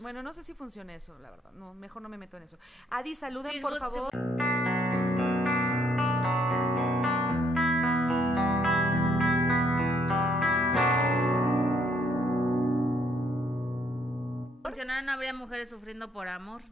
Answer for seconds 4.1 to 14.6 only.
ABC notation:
X:1
M:3/4
L:1/8
Q:1/4=106
K:Bm
V:1 name="Clean electric guitar" clef=bass
B,,, D F, F,, B,, D | B,,, D F, F,, B,, D | E,, E B, E, G, E | E,, E B, E, G, E |
[B,,,F,,B,,F,D]6- | [B,,,F,,B,,F,D]6 |]
V:2 name="Analog synth pad" clef=bass
z6 | z6 | [E,,B,,G,]6- | [E,,B,,G,]6 |
[B,,F,D]6- | [B,,F,D]6 |]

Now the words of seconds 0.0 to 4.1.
Bueno, no sé si funciona eso, la verdad. No, mejor no me meto en eso. Adi, saluden, por fu- si favor.